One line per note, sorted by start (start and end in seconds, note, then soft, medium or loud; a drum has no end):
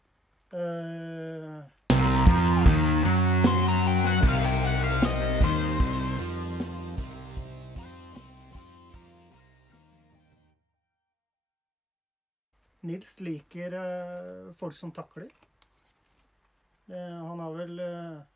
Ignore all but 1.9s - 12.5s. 1.90 2.24 C2 medium
1.90 2.25 C3 medium
1.90 2.63 A#4 medium
2.27 2.63 F2 medium
2.27 2.65 F3 medium
2.27 kick medium
2.27 open hi-hat soft
2.65 3.02 D#2 loud
2.65 3.03 D#3 medium
2.65 kick medium
2.65 open hi-hat medium
3.04 4.19 F#2 medium
3.04 4.21 F#3 medium
3.04 open hi-hat medium
3.44 3.64 C6 loud
3.44 snare loud
3.44 open hi-hat medium
3.68 3.85 A#5 medium
3.83 4.07 G5 medium
3.83 open hi-hat soft
4.04 4.24 F#5 medium
4.04 snare soft
4.20 5.36 C2 medium
4.20 5.39 C3 loud
4.20 10.45 G3 medium
4.20 10.47 C4 medium
4.20 10.47 D#4 medium
4.20 7.32 A#4 medium
4.20 kick medium
4.20 open hi-hat medium
4.28 4.44 F5 medium
4.45 4.65 G5 medium
4.63 4.82 F#5 medium
4.63 open hi-hat soft
4.84 5.05 F5 medium
5.02 5.41 D#5 medium
5.02 snare loud
5.02 open hi-hat medium
5.41 5.77 D#2 medium
5.41 5.79 D#3 medium
5.41 6.18 C5 medium
5.41 kick medium
5.41 open hi-hat soft
5.80 6.16 C2 medium
5.80 6.17 C3 loud
5.80 kick medium
5.80 open hi-hat medium
6.18 6.93 F2 medium
6.18 6.95 F3 medium
6.18 open hi-hat soft
6.60 snare loud
6.60 open hi-hat medium
6.96 7.72 C2 medium
6.96 7.74 C3 medium
6.96 kick medium
6.96 open hi-hat soft
7.36 10.48 C5 medium
7.36 kick medium
7.36 open hi-hat medium
7.76 8.12 F2 medium
7.76 8.13 F3 medium
7.76 8.14 G5 medium
7.76 8.15 C6 medium
7.76 kick medium
7.76 open hi-hat soft
8.14 8.52 C2 medium
8.14 8.51 C3 loud
8.14 8.51 G5 medium
8.14 8.53 C6 medium
8.14 snare loud
8.14 open hi-hat medium
8.52 8.91 F2 medium
8.52 8.89 F3 medium
8.52 8.91 G5 medium
8.52 kick medium
8.52 open hi-hat soft
8.57 8.94 C6 medium
8.90 9.30 F2 medium
8.90 9.30 F3 loud
8.90 9.30 F5 medium
8.90 kick medium
8.90 open hi-hat medium
8.95 9.32 A#5 medium
9.30 9.70 C2 medium
9.30 9.69 C3 medium
9.30 9.69 F5 medium
9.30 9.71 A#5 medium
9.30 open hi-hat soft
9.70 10.47 D#2 medium
9.70 10.48 D#3 medium
9.70 10.08 F5 medium
9.70 10.10 A#5 medium
9.70 snare medium
9.92 high tom soft
10.12 10.52 G5 medium
10.12 mid tom medium
10.32 floor tom medium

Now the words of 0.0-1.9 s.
Eh,